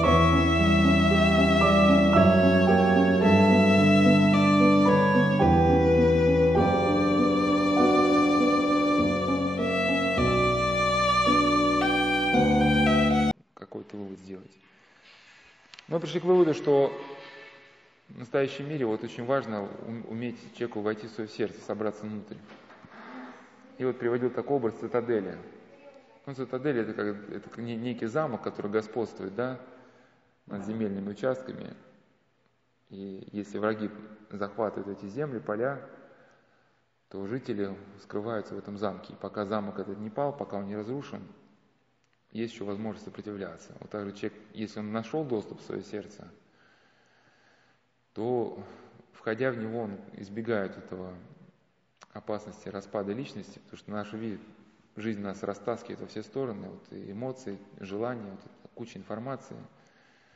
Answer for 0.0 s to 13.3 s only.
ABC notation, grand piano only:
X:1
M:3/4
L:1/16
Q:1/4=55
K:Bm
V:1 name="Grand piano"
[cc']6 [dd']2 [ee']2 [Gg]2 | [Aa]6 [Bb]2 [Gg]4 | [Gg]4 [Ff]6 z2 | z12 |]
V:2 name="Grand piano"
E,, C G, C G C G, C F,, C ^A, C | G,, B, D, B, D B, D, B, E,, C B, C | F,,, D B, D B, D B, D F,,, C ^A, C | B,,,4 [B,DB]4 [D,,B,DB]4 |]